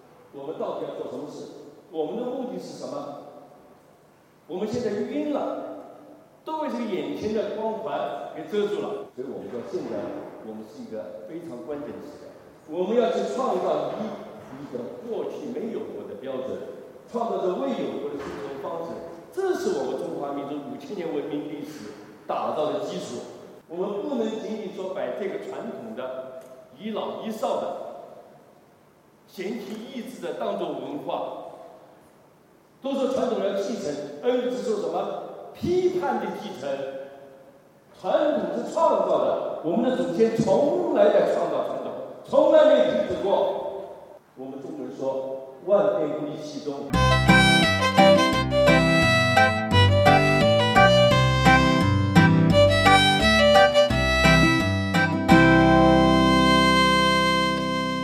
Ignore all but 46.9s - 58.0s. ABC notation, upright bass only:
X:1
M:4/4
L:1/8
Q:1/4=172
K:C
V:1 name="Upright bass" clef=bass
C,,4 G,,4 | C,,4 G,,4 | G,,,2 G,,,2 A,,,2 B,,,2 | C,,4 B,,,2 A,,,2 |
G,,,4 D,,4 | C,,4 G,,4 | C,,8- | C,,8 |]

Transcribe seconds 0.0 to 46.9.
我们到底要做什么事？我们的目的是什么？我们现在晕了，都被这个眼前的光环给遮住了。所以我们说，现在我们是一个非常关键的时代，我们要去创造一一个过去没有过的标准，创造着未有过的生活方式。这是我们中华民族五千年文明历史打造的基础。我们不能仅仅说把这个传统的遗老遗少的、闲提逸致的当做文化，都说传统要继承，而是说什么批判的继承。传统是创造的，我们的祖先从来在创造传统，从来没有停止过。我们中国人说“万变不离其宗，